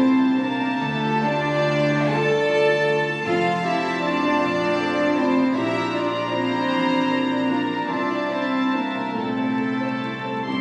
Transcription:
Already playing: double bass section C2, felt piano C2 A#2 C3 A3 D4 E4, viola section F3 G4, french horn section C4, cello section C4, clarinet E4, violin section C5 A5
0.00 felt piano A4
0.19 felt piano E4
0.37 french horn section A#3, cello section A#3, felt piano C4, clarinet D4, viola section G4, violin section A#4
0.61 felt piano C3
0.79 double bass section D2, felt piano D2, french horn section A3, cello section A3, clarinet D4, viola section F4, violin section A4
1.04 felt piano F4
1.24 cello section D4, french horn section D4, felt piano E4, clarinet F4, violin section D5
1.47 felt piano F4
1.68 felt piano A3
1.88 felt piano A2
2.07 felt piano G2, viola section F4, french horn section A4, cello section A4, clarinet D5, violin section A5
2.30 felt piano A3
2.50 felt piano A4
2.69 felt piano F4
2.88 felt piano A3
3.07 felt piano A2
3.25 double bass section F2, timpani F2, felt piano F2, viola section F3 C4, french horn section F4, cello section F4, clarinet A4, violin section F5 A5
3.46 felt piano F4
3.64 cello section E4, felt piano E4, french horn section E4, clarinet G4, violin section E5
3.84 felt piano F4
4.02 felt piano A3, cello section D4, french horn section D4, clarinet F4, violin section D5
4.22 felt piano C3
4.41 felt piano A#2
4.60 felt piano A3
4.80 felt piano A4
4.99 felt piano F4
5.17 felt piano A3, cello section C4, french horn section C4, clarinet E4, violin section C5
5.37 felt piano C3
5.54 double bass section A#1, felt piano A#1, viola section D4, cello section E4, french horn section E4, clarinet G4, violin section E5 A#5
5.75 felt piano F4
5.92 cello section D4, french horn section D4, felt piano E4, clarinet F4, violin section D5
6.13 felt piano F4
6.31 french horn section C4, cello section C4, felt piano D4, clarinet E4, violin section C5
6.52 felt piano F2
6.72 felt piano E2
6.91 felt piano D4
7.11 felt piano A#4
7.31 felt piano D5
7.49 french horn section A#3, cello section A#3, clarinet D4, felt piano F4, violin section A#4
7.70 felt piano D4
7.87 double bass section C2, felt piano C2, viola section C4 E5, french horn section D4, cello section D4, clarinet F4, violin section D5 A5
8.10 felt piano E4
8.29 french horn section C4, cello section C4, felt piano D4, clarinet E4, violin section C5
8.53 felt piano E4
8.72 french horn section A#3, cello section A#3, felt piano C4, clarinet D4, violin section A#4
8.95 felt piano C3
9.12 french horn section A3, violin section A5
9.16 felt piano A#2, cello section A3, viola section C4 E4, clarinet C4, violin section A4
9.38 felt piano C4
9.59 felt piano A4
9.81 felt piano C5
10.04 felt piano E4
10.25 felt piano C4
10.43 french horn section G3, violin section C6
10.48 felt piano C2, cello section G3, viola section C4 E4, clarinet C4, violin section G4

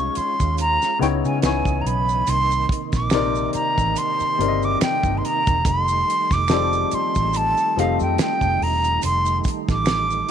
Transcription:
Already playing: upright piano G#3 C#4 D#4 F4 C#5, tonewheel organ G#3 C#4 F4, flute C#6
0.15 flute C6, muted fingered electric bass stroke, closed hi-hat, maracas
0.40 fingered electric bass D#2, kick, closed hi-hat, maracas
0.58 flute A#5, closed hi-hat, maracas
0.82 snare, maracas
0.99 fingered electric bass C#2, upright piano C#3 B3 D#4 E4 C#5, flute G5, snare, closed hi-hat
1.25 fingered electric bass C#3, flute G#5, closed hi-hat, maracas
1.42 fingered electric bass C#2, upright piano C#3 B3 D#4 E4 C#5, tonewheel organ E3 B3 D#5, flute G#5, finger snap, snare, closed hi-hat, maracas
1.65 fingered electric bass C#2, kick, maracas
1.81 flute A#5
1.86 fingered electric bass B1, flute B5, closed hi-hat
2.09 maracas
2.27 fingered electric bass C2, tonewheel organ C3 D#3 A#3 D#4, flute C6, closed hi-hat, maracas
2.51 maracas
2.69 kick, closed hi-hat
2.92 fingered electric bass A#1, flute D6, kick, snare, closed hi-hat, maracas
3.10 upright piano C3 C4 D#4 A#4, finger snap, snare, closed hi-hat, maracas
3.15 upright piano D5
3.35 maracas
3.53 flute A#5, muted fingered electric bass stroke, closed hi-hat, maracas
3.78 fingered electric bass A1, kick, maracas
3.96 flute C6, closed hi-hat, maracas
4.20 muted fingered electric bass stroke, maracas
4.38 fingered electric bass G1, upright piano C3 C4 D#4 A#4 D5, closed hi-hat
4.48 upright piano D#5
4.62 flute D6, maracas
4.81 flute G5, finger snap, muted fingered electric bass stroke, snare, closed hi-hat, maracas
5.03 fingered electric bass G1, kick, maracas
5.18 flute C6
5.25 flute A#5, closed hi-hat
5.47 fingered electric bass E1, kick, closed hi-hat, maracas
5.65 fingered electric bass F1, tonewheel organ D#3 G3 A3 D#4, flute C6, kick, closed hi-hat, maracas
5.88 maracas
6.10 closed hi-hat
6.31 fingered electric bass F1, flute D6, kick, snare, maracas
6.48 upright piano F3 C4 D#4 G4 A4, finger snap, snare, closed hi-hat, maracas
6.53 upright piano D5
6.73 maracas
6.91 flute C6, muted fingered electric bass stroke, closed hi-hat, maracas
7.15 fingered electric bass A1, kick, maracas
7.33 flute A5, closed hi-hat, maracas
7.58 maracas
7.76 fingered electric bass F1, upright piano F3 A3 C4 D#4 G4 D#5, flute F5, snare, closed hi-hat
8.00 fingered electric bass F2, flute G5, maracas
8.18 flute G5, finger snap, snare, closed hi-hat, maracas
8.41 fingered electric bass F1, kick, maracas
8.61 fingered electric bass E1, flute A#5, open hi-hat
8.84 closed hi-hat, maracas
9.02 fingered electric bass F1, flute C6, closed hi-hat, maracas
9.26 maracas
9.44 kick, closed hi-hat, maracas
9.69 fingered electric bass A1, flute D6, kick, snare, maracas
9.86 finger snap, snare, closed hi-hat, maracas
10.11 maracas

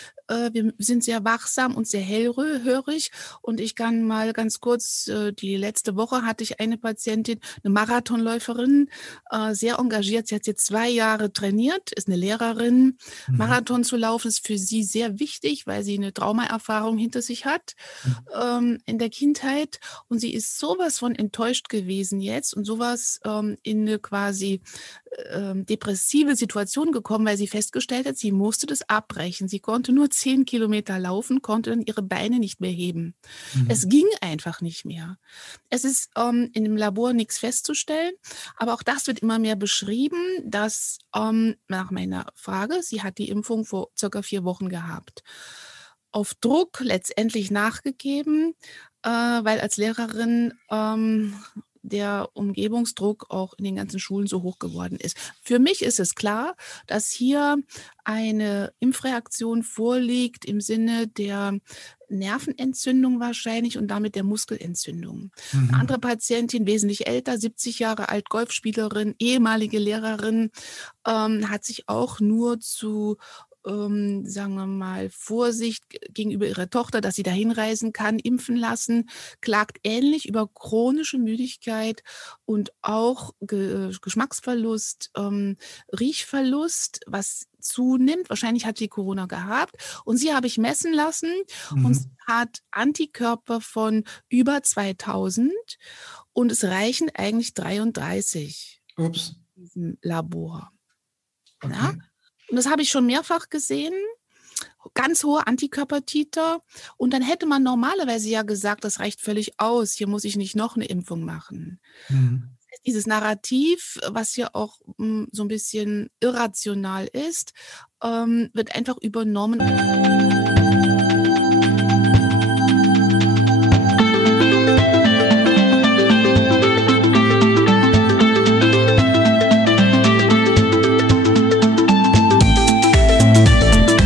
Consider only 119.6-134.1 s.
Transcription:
Already playing: ambient pad A2 G3 C4 E4 A4, synth texture G5
119.67 cabasa
119.78 cabasa
119.93 cabasa
120.04 cabasa
120.19 cabasa
120.30 cabasa
120.45 cabasa
120.56 frame drum, cabasa
120.72 cabasa
120.83 cabasa
120.98 cabasa
121.10 cabasa
121.25 cabasa
121.36 cabasa
121.51 cabasa
121.62 cabasa
121.78 cabasa
121.89 cabasa
122.04 cabasa
122.14 frame drum, cabasa
122.30 cabasa
122.41 cabasa
122.57 cabasa
122.68 cabasa
122.83 cabasa
122.95 cabasa
123.10 cabasa
123.21 cabasa
123.36 cabasa
123.47 cabasa
123.62 cabasa
123.72 frame drum, cabasa
123.89 cabasa
123.99 synth pluck A3, electric slide guitar A4, cabasa
124.14 synth pluck G4, cabasa
124.25 synth pluck A3, cabasa
124.40 synth pluck E4, electric slide guitar C5, cabasa
124.52 synth pluck G4, cabasa
124.67 synth pluck A4, cabasa
124.77 synth pluck C4, electric slide guitar E5, frame drum, cabasa
124.94 synth pluck E4, cabasa
125.05 synth pluck A3, electric slide guitar D5, cabasa
125.20 synth pluck A4, cabasa
125.31 synth pluck A3, cabasa
125.46 synth pluck E4, electric slide guitar C5, cabasa
125.56 synth pluck G3, cabasa
125.72 synth pluck C4, cabasa
125.84 synth pluck A3, electric slide guitar D5, cabasa
125.98 synth pluck G4, cabasa
126.10 synth pluck A3, electric slide guitar C5, cabasa
126.25 synth pluck G4, cabasa
126.35 synth pluck A3, frame drum, cabasa
126.51 synth pluck E4, cabasa
126.62 synth pluck G4, electric slide guitar A4, cabasa
126.77 synth pluck A4, cabasa
126.88 synth pluck C4, electric slide guitar A4, cabasa
127.03 synth pluck E4, cabasa
127.15 synth pluck A3, electric slide guitar G4, cabasa
127.30 synth pluck A4, cabasa
127.41 synth pluck A3, cabasa
127.56 synth pluck E4, cabasa
127.67 synth pluck G3, electric slide guitar A4, cabasa
127.83 synth pluck C4, cabasa
127.93 synth pluck A3, frame drum, cabasa
128.09 synth pluck G4, cabasa
128.20 synth pluck A3, electric slide guitar A4, cabasa
128.35 synth pluck G4, cabasa
128.46 synth pluck A3, cabasa
128.61 synth pluck E4, electric slide guitar C5, cabasa
128.73 synth pluck G4, cabasa
128.88 synth pluck A4, cabasa
128.98 synth pluck C4, electric slide guitar E5, frame drum, cabasa
129.14 synth pluck E4, cabasa
129.25 synth pluck A3, cabasa
129.40 synth pluck A4, cabasa
129.51 synth pluck A3, cabasa
129.67 synth pluck E4, electric slide guitar D5, cabasa
129.78 synth pluck G3, electric slide guitar C5, cabasa
129.93 synth pluck C4, cabasa
130.04 synth pluck A3, electric slide guitar G4, cabasa
130.19 synth pluck G4, cabasa
130.30 synth pluck A3, electric slide guitar A4, cabasa
130.46 synth pluck G4, cabasa
130.56 synth pluck A3, frame drum, cabasa
130.72 synth pluck E4, cabasa
130.83 synth pluck G4, cabasa
130.99 synth pluck A4, cabasa
131.09 synth pluck C4, frame drum, cabasa
131.25 synth pluck E4, cabasa
131.36 synth pluck A3, cabasa
131.51 synth pluck A4, cabasa
131.62 synth pluck A3, cabasa
131.78 synth pluck E4, cabasa
131.89 synth pluck G3, electric slide guitar A5, cabasa
132.04 synth pluck C4, cabasa
132.13 synth pluck A3, frame drum, cabasa
132.31 synth pluck G4, cabasa
132.41 analog synth bass A1, synth pluck A3, electric slide guitar G5, kick, open hi-hat, cabasa
132.53 ambient pad G3, open hi-hat
132.57 synth pluck G4
132.68 synth pluck A3, cabasa
132.82 synth pluck E4, open hi-hat, cabasa
132.93 synth pluck G4, electric slide guitar E5, finger snap, kick, open hi-hat, cabasa
133.09 synth pluck A4, open hi-hat
133.14 ambient pad E4
133.19 analog synth bass A2, synth pluck C4, cabasa
133.35 synth pluck E4, open hi-hat, cabasa
133.46 synth pluck A3, electric slide guitar D5, kick, open hi-hat, cabasa
133.60 analog synth bass A1, synth pluck A4, open hi-hat
133.71 analog synth bass E1, synth pluck A3, cabasa
133.88 synth pluck E4, cabasa
133.98 analog synth bass A1, synth pluck G3, electric slide guitar C5, finger snap, kick, open hi-hat, cabasa

